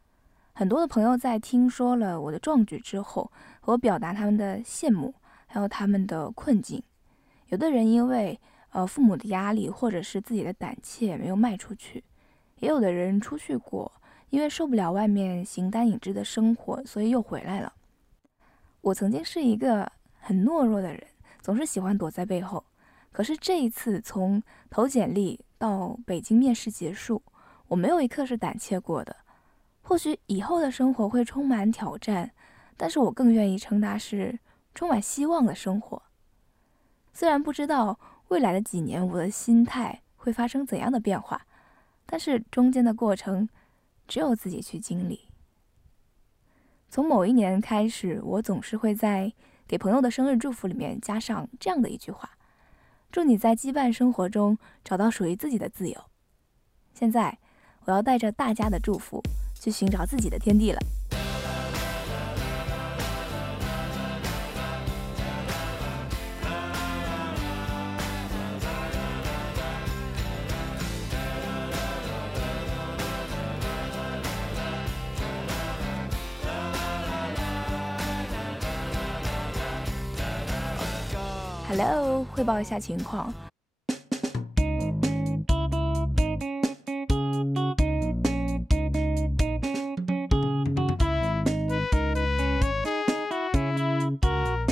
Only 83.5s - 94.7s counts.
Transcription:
83.89 snare
84.12 snare
84.23 snare
84.35 mid tom
84.57 C#2 D#4, kick, closed hi-hat
84.80 G#1, closed hi-hat
85.03 C#4, snare, closed hi-hat
85.26 closed hi-hat
85.49 C#2 E4, kick, closed hi-hat
85.72 E4, closed hi-hat
85.95 closed hi-hat
86.18 G#1 D#4, kick, closed hi-hat
86.41 C#4, closed hi-hat
86.63 snare, closed hi-hat
86.87 C#4, closed hi-hat
87.10 C#3 G#4, kick, closed hi-hat
87.33 closed hi-hat
87.56 F#4, closed hi-hat
87.78 C#2 D#4, kick, closed hi-hat
88.02 A#1, closed hi-hat
88.25 C#4, snare, closed hi-hat
88.48 closed hi-hat
88.71 C#2 D#4, kick, closed hi-hat
88.94 D#4, snare, closed hi-hat
89.17 closed hi-hat
89.39 A#1 D#4, kick, closed hi-hat
89.63 C#4, snare
89.74 snare
89.97 high tom
90.08 C#4, high tom
90.31 C#3 G#4, kick, mid tom
90.43 mid tom
90.66 floor tom
90.77 F#4, floor tom
90.89 floor tom
91.00 C#2 E4, kick, closed hi-hat
91.23 G#1, closed hi-hat
91.46 D#4, snare, closed hi-hat
91.69 B4, closed hi-hat
91.92 C#2 D#4 A#4, kick, closed hi-hat
92.15 B4, closed hi-hat
92.39 C#4, closed hi-hat
92.62 G#1 C#5, kick, closed hi-hat
92.85 D#4 G#4, closed hi-hat
93.08 D#4, snare, closed hi-hat
93.31 E4 F#4, closed hi-hat
93.54 C#3 C#4 E4, kick, closed hi-hat
93.77 E4, closed hi-hat
94.00 closed hi-hat
94.23 C#2 F#4 A#4, kick, closed hi-hat
94.46 A#1, closed hi-hat

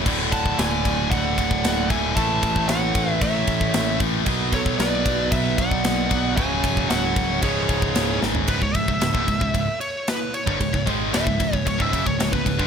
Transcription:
0.05 D1 D2 A2 D3, kick, crash
0.32 F#5 A5, kick, ride
0.46 kick
0.59 D1 D5 G#5, snare, ride
0.85 D1, kick, ride
1.11 D1 D5 F#5, kick, ride
1.38 D1, kick, ride
1.51 kick
1.64 D1, snare, ride
1.90 D1 D2 A2 D3 E5 G#5, kick, ride
2.15 A1 A2 E3 A3 E5 A5, kick, ride
2.43 A1, kick, ride
2.56 kick
2.69 A1 C#5 F#5, snare, ride
2.95 A1, kick, ride
3.12 E5
3.21 A1 C#5 E5, kick, ride
3.47 A1, kick, ride
3.61 kick
3.74 A1, snare, ride
4.00 A1 A2 E3 A3, kick, ride
4.26 B1 B2 F#3 B3, kick, ride
4.52 A4 C#5, kick, ride
4.66 kick
4.79 B1 B4 D5, snare, ride
5.06 B1, kick, ride
5.32 B1 B4 E5, kick, ride
5.58 B1 D5 F#5, kick, ride
5.71 kick
5.84 B1, snare, ride
6.09 B1 B2 F#3 B3, kick, ride
6.36 C#1 F#2 C#3 F#3 G#5, kick, ride
6.40 C#5
6.64 C#1, kick, ride
6.77 kick
6.90 C#1 C#5 F#5, snare, ride
7.16 C#1, kick, ride
7.42 C#1 C#2 G#2 C#3 G#4 C#5, kick, ride
7.69 C#1, kick, ride
7.82 kick
7.95 C#1, snare, ride
8.23 G#1, snare
8.35 floor tom
8.48 C#1 C#2 G#2 B4, kick, ride
8.62 C#1 C#2 G#2 C#5, kick
8.74 C#1 C#2 G#2 E5, kick, ride
8.88 C#1 C#2 G#2, kick
9.00 C#1 C#2 G#2, snare, ride
9.13 D1 D2 A2, kick
9.27 C#1 C#2 G#2, kick, ride
9.40 C#1 C#2 G#2, kick
9.54 C#1 C#2 G#2, kick, ride
9.81 C#5, ride
10.08 B4, snare, ride
10.34 C#5, ride
10.47 G1 G2 D3, kick
10.60 C#1 C#2 G#2, kick, ride
10.73 C#1 C#2 G#2, kick
10.86 G#1 G#2 D#3 G#3, kick, ride
11.13 D1 D2 A2 E5, snare, ride
11.27 C#1 C#2 G#2, kick
11.39 C#1 C#2 G#2, kick, ride
11.53 C#1 C#2 G#2, kick
11.65 C#1 C#2 G#2 C#5, kick, ride
11.78 C#1 C#2 G#2 E5, kick
11.92 F#1 F#2 C#3, kick, ride
12.06 C#1 C#2 G#2 C#5, kick
12.20 C#1 C#2 G#2, snare, ride
12.33 C#1 C#2 G#2 B4, kick
12.46 C#1 C#2 G#2, kick, ride
12.59 G1 G2 D3, kick

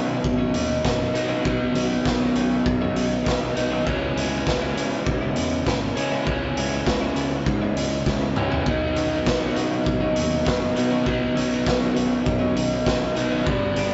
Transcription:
Already playing: B2 D#3 F#3 B3 C#4 D#4
0.24 G#1, kick
0.38 D#3 F#3 C#4 D#4
0.53 D#2 D#3 F#3 C#4 D#4, closed hi-hat
0.85 F#1 D#3 F#3 C#4 D#4, kick, snare
1.14 B2 F#3 B3 D#4, muted clean electric guitar stroke, closed hi-hat
1.18 B2
1.29 D#3 F#3 C#4 D#4
1.45 B1 B2 F#3 B3 D#4, kick
1.60 muted clean electric guitar stroke
1.74 B1 D#3 F#3 C#4 D#4, closed hi-hat
2.05 B1, kick, snare
2.20 D#3 F#3 C#4 D#4
2.35 B1 D#3 F#3 C#4 D#4, closed hi-hat
2.66 F#2, kick
2.81 D#3 F#3 C#4 D#4
2.95 B1 D#3 F#3 C#4 D#4, closed hi-hat
3.24 B1 D#3 F#3 C#4 D#4, kick, snare
3.56 B1 B2 F#3 B3 D#4, muted clean electric guitar stroke, closed hi-hat
3.71 D#3 F#3 C#4 D#4
3.85 C#2 C#3 E3 G#3 C#4, kick
4.02 muted clean electric guitar stroke
4.16 C#2 C#3 G#3 B3 E4, closed hi-hat
4.47 C#2, kick, snare
4.61 C#3 G#3 B3 E4
4.76 C#3 G#3 B3 E4, closed hi-hat
5.07 B1, kick
5.21 C#3 G#3 B3 E4
5.36 E2 C#3 G#3 B3 E4, closed hi-hat
5.66 G#1 C#3 G#3 B3 E4, kick, snare
5.95 C#3 E3 G#3 C#4, muted clean electric guitar stroke, closed hi-hat
6.11 C#3 G#3 B3 E4
6.25 C#2 C#3 E3 G#3 C#4, kick
6.43 muted clean electric guitar stroke
6.57 C#2 C#3 G#3 B3 E4, closed hi-hat
6.86 C#2, kick, snare
7.01 C#3 G#3 B3 E4
7.16 C#2 C#3 G#3 B3 E4, closed hi-hat
7.46 G#2, kick
7.61 C#3 G#3 B3 E4
7.76 C#2 C#3 G#3 B3 E4, closed hi-hat
8.06 C#2 C#3 G#3 B3 E4, kick, snare
8.36 C#2 C#3 E3 G#3 C#4, muted clean electric guitar stroke, mid tom
8.51 C#3 G#3 B3 E4, floor tom
8.66 B1 B2 F#3 B3 D#4, kick
8.82 muted clean electric guitar stroke
8.96 B1 D#3 F#3 C#4 D#4, closed hi-hat
9.26 B1, kick, snare
9.41 D#3 F#3 C#4 D#4
9.55 B2 D#3 F#3 C#4 D#4, closed hi-hat
9.86 G#1, kick
10.00 D#3 F#3 C#4 D#4
10.15 D#2 D#3 F#3 C#4 D#4, closed hi-hat
10.44 F#1 D#3 F#3 C#4 D#4, kick, snare
10.75 B2 F#3 B3 D#4, muted clean electric guitar stroke, closed hi-hat
10.80 B2
10.91 D#3 F#3 C#4 D#4
11.06 B1 B2 F#3 B3 D#4, kick
11.20 muted clean electric guitar stroke
11.35 B1 D#3 F#3 C#4 D#4, closed hi-hat
11.66 B1, kick, snare
11.80 D#3 F#3 C#4 D#4
11.95 B1 D#3 F#3 C#4 D#4, closed hi-hat
12.26 F#2, kick
12.39 D#3 F#3 C#4 D#4
12.54 B1 D#3 F#3 C#4 D#4, closed hi-hat
12.84 B1 D#3 F#3 C#4 D#4, kick, snare
13.15 B1 B2 F#3 B3 D#4, muted clean electric guitar stroke, closed hi-hat
13.31 D#3 F#3 C#4 D#4
13.45 G1 G2 D3 G3 B3 D4, kick
13.62 muted clean electric guitar stroke
13.76 G1 D3 G3 B3 D4, closed hi-hat

